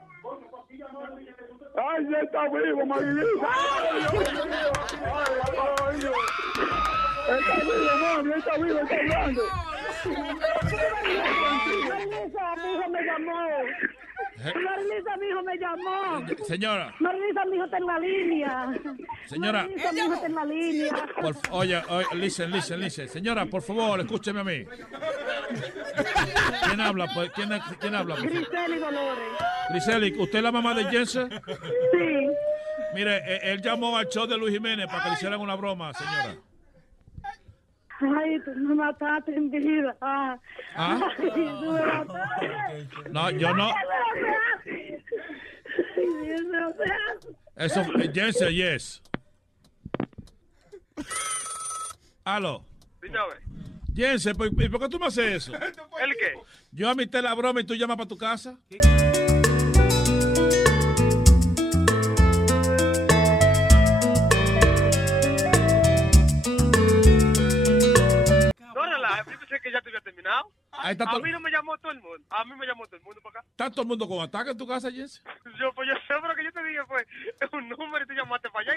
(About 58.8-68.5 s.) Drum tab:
HH |x-x-x-x-x-x-x-x-|x-x-x-x-x-x-x-x-|x-x-x-x-x-x-x-x-|x-x-x-x-x-x-x-x-|
SH |xxxxxxxxxxxxxxxx|xxxxxxxxxxxxxxxx|xxxxxxxxxxxxxxxx|xxxxxxxxxxxxxxxx|
SD |----r-------r---|----r-------r---|----r-r-----r---|----r-------r---|
BD |o-----o---------|o-----o---------|o-----o---------|o-----o---------|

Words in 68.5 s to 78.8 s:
No relajes, yo pensé que ya te había terminado. Ahí está a todo- mí no me llamó todo el mundo. A mí me llamó todo el mundo para acá. ¿Está todo el mundo con ataque en tu casa, Jensen? Yo, pues yo sé, pero que yo te dije fue un número y tú llamaste para allá.